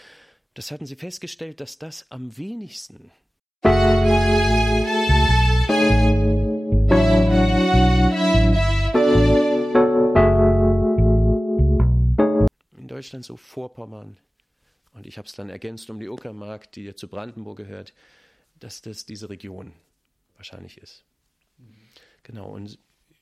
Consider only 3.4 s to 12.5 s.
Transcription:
3.65 fingered electric bass F#1, tine electric piano A3 F#4 G#4 E5, string section F#4 F#5
4.06 string section G#4 G#5
4.48 fingered electric bass A1
4.87 string section A4 A5
5.09 fingered electric bass C#2
5.29 fingered electric bass B1
5.69 tine electric piano A3 D#4 G#4 C#5, string section G#4 G#5
5.90 fingered electric bass A1
6.11 fingered electric bass G#1
6.72 fingered electric bass G#1
6.91 fingered electric bass A1, tine electric piano F#3 D4 E4 C#5, string section E4 E5
7.32 string section F#4 F#5
7.74 fingered electric bass B1
8.13 string section E4 E5
8.34 fingered electric bass A1
8.54 fingered electric bass G1, string section E4 E5
8.94 tine electric piano B3 F#4 A4 D5, string section D4 D5
9.15 fingered electric bass A1
9.75 tine electric piano B3 F#4 A4 C#5
10.15 fingered electric bass F#1, tine electric piano A3 F#4 G#4 E5
10.98 fingered electric bass A1
11.59 fingered electric bass C#2
11.79 fingered electric bass B1
12.19 tine electric piano A3 D#4 G#4 C#5
12.40 fingered electric bass A1

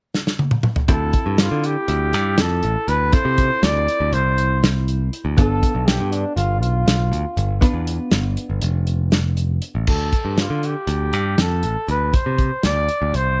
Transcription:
0.15 snare
0.27 snare
0.39 high tom
0.51 mid tom
0.63 mid tom
0.76 floor tom
0.88 picked electric bass D2, hollow-body jazz guitar C4 E4 F4 A4, trumpet A4, kick, closed hi-hat
1.13 kick, closed hi-hat
1.26 picked electric bass G2
1.38 trumpet F4, snare, closed hi-hat
1.51 picked electric bass D3
1.64 trumpet G4, closed hi-hat
1.88 picked electric bass D2, closed hi-hat
2.13 picked electric bass G2, snare, closed hi-hat
2.38 picked electric bass F2, trumpet A4, snare, closed hi-hat
2.63 picked electric bass A1, closed hi-hat
2.88 picked electric bass D2, trumpet B4, closed hi-hat
3.12 hollow-body jazz guitar C4 E4 F4 A4, trumpet C5, kick, closed hi-hat
3.25 picked electric bass C3
3.38 kick, closed hi-hat
3.63 picked electric bass D2, trumpet D5, snare, closed hi-hat
3.88 closed hi-hat
4.00 picked electric bass D2
4.13 picked electric bass C2, trumpet C5, closed hi-hat
4.38 closed hi-hat
4.64 snare, closed hi-hat
4.88 closed hi-hat
5.13 closed hi-hat
5.25 picked electric bass D2
5.37 picked electric bass G1, hollow-body jazz guitar B3 D4 F4 A4, trombone A4, kick, closed hi-hat
5.63 kick, closed hi-hat
5.75 picked electric bass B1
5.86 trombone G4, snare, closed hi-hat
6.00 picked electric bass G2
6.12 trombone D4, closed hi-hat
6.36 picked electric bass G1, trombone F4, closed hi-hat
6.61 picked electric bass B1, trombone F4, closed hi-hat
6.86 picked electric bass B1, snare, closed hi-hat
7.12 picked electric bass D2, closed hi-hat
7.37 picked electric bass G1, closed hi-hat
7.61 hollow-body jazz guitar B3 D4 F4 B4, kick, closed hi-hat
7.73 picked electric bass E2
7.87 closed hi-hat
8.12 picked electric bass G1, snare, closed hi-hat
8.37 closed hi-hat
8.50 picked electric bass G1
8.62 picked electric bass F1, closed hi-hat
8.87 closed hi-hat
9.12 snare, closed hi-hat
9.37 closed hi-hat
9.62 closed hi-hat
9.75 picked electric bass A1
9.87 picked electric bass D2, trumpet A4, kick, crash
10.13 kick, closed hi-hat
10.25 picked electric bass G2
10.38 trumpet F4, snare, closed hi-hat
10.50 picked electric bass D3
10.63 trumpet G4, closed hi-hat
10.87 picked electric bass D2, closed hi-hat
11.13 picked electric bass G2, closed hi-hat
11.38 picked electric bass F2, trumpet A4, snare, closed hi-hat
11.63 picked electric bass A1, closed hi-hat
11.88 picked electric bass D2, trumpet B4, closed hi-hat
12.13 trumpet C5, kick, closed hi-hat
12.26 picked electric bass C3
12.38 kick, closed hi-hat
12.63 picked electric bass D2, trumpet D5, snare, closed hi-hat
12.89 closed hi-hat
13.02 picked electric bass D2
13.13 picked electric bass C2, trumpet C5, closed hi-hat

